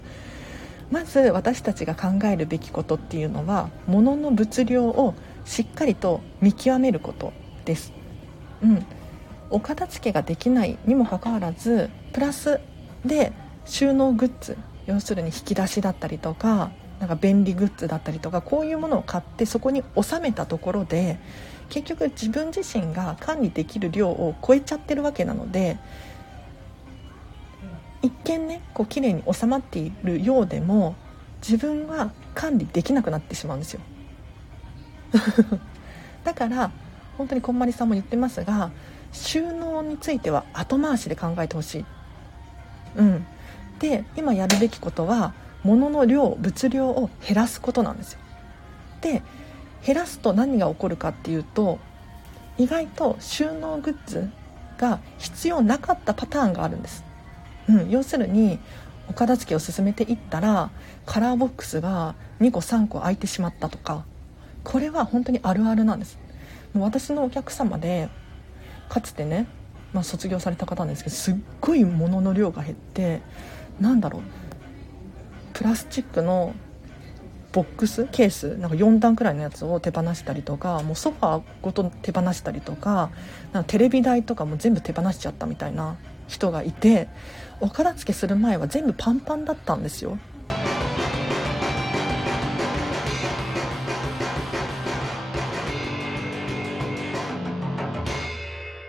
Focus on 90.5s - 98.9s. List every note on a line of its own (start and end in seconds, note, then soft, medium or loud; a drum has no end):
90.50 90.63 G1 loud
90.50 90.64 G2 loud
90.50 90.63 D3 loud
90.50 90.63 G3 loud
90.50 90.65 B3 loud
90.50 90.65 D4 loud
90.50 90.64 E5 loud
90.64 90.79 G1 loud
90.64 90.79 G2 medium
90.64 90.79 D3 medium
90.64 90.81 G3 loud
90.64 90.81 B3 loud
90.64 90.81 D4 loud
90.64 90.80 D5 medium
90.64 snare loud
90.79 90.95 G1 medium
90.79 90.97 G2 loud
90.79 90.95 D3 loud
90.79 90.95 G3 loud
90.79 90.98 B3 loud
90.79 90.97 D4 loud
90.79 90.97 B4 medium
90.79 kick loud
90.79 ride medium
90.95 91.12 F2 loud
90.95 91.10 G2 medium
90.95 91.11 D3 medium
90.95 91.12 G3 loud
90.95 91.13 B3 loud
90.95 91.14 D4 medium
90.95 91.47 C5 loud
90.95 snare loud
91.05 kick medium
91.11 91.28 G1 loud
91.11 91.28 G2 loud
91.11 91.28 D3 loud
91.11 91.28 G3 loud
91.11 91.29 B3 loud
91.11 91.28 D4 loud
91.11 kick loud
91.11 ride medium
91.28 91.44 D2 medium
91.28 91.43 G2 medium
91.28 91.44 D3 medium
91.28 91.45 G3 loud
91.28 91.45 B3 loud
91.28 91.45 D4 loud
91.28 snare loud
91.45 91.74 D2 loud
91.45 91.61 G2 medium
91.45 91.60 D3 loud
91.45 91.60 G3 loud
91.45 91.61 B3 loud
91.45 91.61 D4 loud
91.45 91.60 D5 loud
91.45 kick loud
91.45 ride medium
91.61 91.75 G2 medium
91.61 91.76 D3 medium
91.61 91.77 G3 medium
91.61 91.77 B3 medium
91.61 91.77 D4 loud
91.61 92.71 G5 medium
91.61 snare loud
91.69 kick medium
91.76 91.92 G1 loud
91.76 91.93 G2 loud
91.76 91.93 D3 loud
91.76 91.92 G3 loud
91.76 91.92 B3 loud
91.76 91.91 D4 loud
91.76 kick loud
91.76 ride medium
91.92 92.08 G1 loud
91.92 92.08 G2 medium
91.92 92.09 D3 medium
91.92 92.09 G3 loud
91.92 92.09 B3 medium
91.92 92.10 D4 loud
91.92 snare loud
92.09 92.39 G1 loud
92.09 92.26 G2 loud
92.09 92.25 D3 medium
92.09 92.25 G3 loud
92.09 92.25 B3 loud
92.09 92.25 D4 loud
92.09 kick loud
92.09 ride medium
92.26 92.41 G2 medium
92.26 92.41 D3 medium
92.26 92.42 G3 loud
92.26 92.42 B3 loud
92.26 92.42 D4 loud
92.26 snare loud
92.34 kick loud
92.42 92.71 G1 loud
92.42 92.59 G2 loud
92.42 92.59 D3 loud
92.42 92.58 G3 loud
92.42 92.58 B3 loud
92.42 92.57 D4 medium
92.42 kick loud
92.42 ride medium
92.58 92.72 G2 medium
92.58 92.73 D3 medium
92.58 92.74 G3 medium
92.58 92.74 B3 loud
92.58 92.74 D4 loud
92.58 snare loud
92.74 92.89 F1 medium
92.74 92.91 G2 medium
92.74 92.90 D3 loud
92.74 92.89 G3 medium
92.74 92.90 B3 loud
92.74 92.89 D4 loud
92.74 kick loud
92.74 snare medium
92.90 93.05 D2 medium
92.90 93.07 G2 medium
92.90 93.05 D3 medium
92.90 93.06 G3 medium
92.90 93.06 B3 medium
92.90 93.06 D4 loud
92.90 snare medium
93.06 93.33 C2 medium
93.06 93.38 C3 medium
93.06 93.38 G3 loud
93.06 93.40 C4 loud
93.06 kick loud
93.06 crash loud
93.23 snare loud
93.31 kick medium
93.38 93.52 C2 medium
93.38 93.55 C3 medium
93.38 93.54 G3 medium
93.38 93.54 C4 medium
93.38 kick loud
93.38 open hi-hat medium
93.54 93.68 C2 medium
93.54 93.70 C3 medium
93.54 93.71 G3 medium
93.54 93.72 C4 medium
93.54 snare loud
93.63 kick medium
93.71 93.85 C2 medium
93.71 94.02 C3 medium
93.71 94.04 G3 loud
93.71 94.04 C4 loud
93.71 kick medium
93.71 open hi-hat medium
93.87 94.01 C2 medium
93.87 snare loud
94.03 94.17 C2 medium
94.03 94.20 C3 medium
94.03 94.20 G3 medium
94.03 94.19 C4 medium
94.03 kick loud
94.03 open hi-hat medium
94.20 94.33 C2 medium
94.20 94.34 C3 medium
94.20 94.35 G3 medium
94.20 94.35 C4 medium
94.20 snare loud
94.35 94.50 C2 medium
94.35 94.67 C3 loud
94.35 94.68 G3 medium
94.35 94.69 C4 loud
94.35 kick loud
94.35 open hi-hat medium
94.53 94.66 C2 medium
94.53 snare loud
94.61 kick medium
94.69 94.82 C2 medium
94.69 94.85 C3 medium
94.69 94.84 G3 medium
94.69 94.83 C4 medium
94.69 kick medium
94.69 open hi-hat medium
94.84 94.99 C2 medium
94.84 94.99 C3 medium
94.84 94.99 G3 medium
94.84 95.00 C4 medium
94.84 snare loud
94.94 kick medium
95.00 95.15 C2 medium
95.00 95.33 C3 loud
95.00 95.34 G3 loud
95.00 95.34 C4 loud
95.00 kick medium
95.00 snare medium
95.18 95.31 C2 medium
95.34 95.48 C2 medium
95.34 95.50 C3 medium
95.34 95.49 G3 medium
95.34 95.49 C4 medium
95.34 kick loud
95.34 snare medium
95.50 95.64 A1 medium
95.50 95.66 C3 medium
95.50 95.66 G3 medium
95.50 95.65 C4 medium
95.50 snare medium
95.66 98.00 G1 medium
95.66 98.04 G2 medium
95.66 98.07 D3 loud
95.66 kick medium
95.66 crash medium
95.70 98.08 G3 medium
95.83 kick medium
95.83 crash soft
96.00 crash soft
96.15 kick medium
96.15 crash soft
96.32 crash soft
96.48 kick medium
96.48 crash soft
96.64 crash soft
96.80 kick medium
96.80 crash soft
96.96 crash medium
97.13 snare medium
97.29 high tom medium
97.45 high tom medium
97.62 mid tom medium
97.78 mid tom medium
97.94 floor tom loud
98.05 98.20 G1 loud
98.05 98.21 G2 medium
98.05 98.22 D3 loud
98.05 98.23 G3 loud
98.05 kick loud
98.05 snare medium
98.05 crash loud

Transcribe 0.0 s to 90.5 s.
まず私たちが考えるべきことっていうのは物の物量をしっかりと見極めることです、うん、お片付けができないにもかかわらずプラスで収納グッズ要するに引き出しだったりとかなんか便利グッズだったりとかこういうものを買ってそこに収めたところで結局自分自身が管理できる量を超えちゃってるわけなので一見ねこう綺麗に収まっているようでも自分は管理できなくなってしまうんですよだから本当にこんまりさんも言ってますが収納については後回しで考えてほしい。うん、で今やるべきことは物の量物量を減らすことなんですよ。で減らすと何が起こるかっていうと意外と収納グッズが必要なかったパターンがあるんです。うん、要するにお片付けを進めていったら カラーボックスが2個3個空いてしまったとか これは本当にあるあるなんですもう私のお客様でかつてね、まあ、卒業された方なんですけどすっごい物の量が減ってなんだろうプラスチックの ボックスケースなんか4段くらいのやつを手放したりとかもうソファーごと手放したりとか なんかテレビ台とかも全部手放しちゃったみたいな人がいてお片付けする前は全部パンパンだったんですよ。